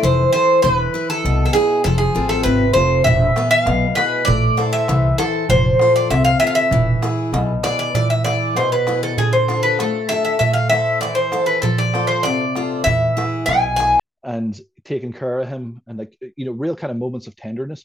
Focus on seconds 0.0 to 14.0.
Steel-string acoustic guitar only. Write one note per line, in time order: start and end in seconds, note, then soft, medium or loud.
0.00 0.22 E4 soft
0.00 0.22 A4 soft
0.00 0.22 C5 medium
0.04 0.63 E3 medium
0.34 0.58 E4 medium
0.34 0.58 A4 soft
0.34 0.58 C5 soft
0.64 1.23 E3 medium
0.94 1.43 E4 medium
0.94 1.43 B4 medium
1.25 1.84 B2 medium
1.55 1.79 E4 medium
1.55 1.79 G#4 soft
1.55 1.80 B4 medium
1.86 2.44 F3 medium
2.15 2.64 C4 medium
2.15 2.64 F4 soft
2.15 2.64 A4 soft
2.46 3.05 C3 medium
2.75 3.00 F4 soft
2.75 3.00 A4 soft
2.75 3.00 C5 soft
3.07 3.66 E3 medium
3.36 3.85 B3 soft
3.36 3.86 G#4 soft
3.36 3.86 B4 medium
3.67 4.26 B2 medium
3.96 4.21 E4 soft
3.96 4.22 G#4 soft
3.96 4.22 B4 medium
4.27 4.87 A3 medium
4.57 5.06 E4 medium
4.57 5.07 A4 soft
4.57 5.07 C5 medium
4.89 5.48 E3 medium
5.19 5.44 E4 soft
5.19 5.44 A4 soft
5.19 5.44 C5 medium
5.50 6.09 F3 medium
5.81 6.30 F4 soft
5.81 6.30 A4 soft
5.81 6.30 C5 medium
6.11 6.70 C3 medium
6.42 6.66 F4 soft
6.42 6.67 A4 soft
6.42 6.67 C5 medium
6.72 7.32 E3 medium
7.03 7.52 E4 medium
7.03 7.52 G#4 medium
7.03 7.52 B4 medium
7.34 7.93 B2 medium
7.63 7.88 E4 medium
7.63 7.89 G#4 soft
7.63 7.89 B4 medium
7.95 8.54 E3 medium
8.25 8.75 E4 soft
8.25 8.75 G#4 soft
8.25 8.75 B4 medium
8.57 9.16 B2 medium
8.87 9.12 E4 soft
8.87 9.12 G#4 soft
8.87 9.12 B4 medium
9.18 9.77 D3 medium
9.49 9.98 D4 medium
9.49 9.98 F4 soft
9.49 9.98 A4 soft
9.80 10.39 A3 medium
10.11 10.35 D4 soft
10.11 10.35 F4 soft
10.11 10.36 A4 medium
10.41 11.00 A3 medium
10.72 11.21 E4 medium
10.72 11.21 A4 soft
10.72 11.21 C5 soft
11.03 11.62 E3 medium
11.33 11.57 E4 soft
11.33 11.58 A4 soft
11.33 11.58 C5 soft
11.63 12.23 F3 medium
11.95 12.44 F4 soft
11.95 12.44 A4 soft
11.95 12.44 C5 medium
12.25 12.85 C3 medium
12.56 12.81 F4 soft
12.56 12.81 A4 soft
12.56 12.81 C5 soft
12.87 13.46 E3 medium
13.17 13.66 E4 medium
13.17 13.67 G#4 soft
13.17 13.67 B4 medium
13.48 14.00 B2 medium
13.79 14.00 E4 soft
13.79 14.00 G#4 soft
13.79 14.00 B4 medium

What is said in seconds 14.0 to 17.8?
and taking care of him and like you know real kind of moments of tenderness